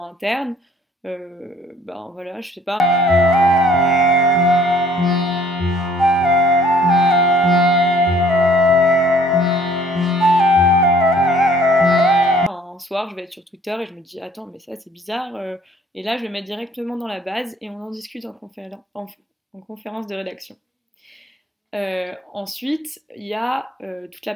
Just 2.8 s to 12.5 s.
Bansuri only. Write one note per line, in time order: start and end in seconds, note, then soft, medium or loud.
2.80 3.09 F5 medium
3.08 3.35 E5 medium
3.33 3.59 G5 medium
3.58 5.25 F5 medium
6.00 6.26 G5 medium
6.24 6.65 F5 medium
6.63 6.91 A5 medium
6.90 7.13 G5 medium
7.11 8.31 F5 medium
8.29 9.38 E5 medium
10.21 10.41 A5 medium
10.40 10.85 G5 medium
10.83 11.02 F5 medium
11.01 11.14 E5 medium
11.13 11.26 G5 medium
11.25 11.38 F5 medium
11.36 11.50 G5 medium
11.48 11.63 F5 medium
11.62 12.01 E5 medium
11.99 12.25 G5 medium
12.24 12.46 F5 medium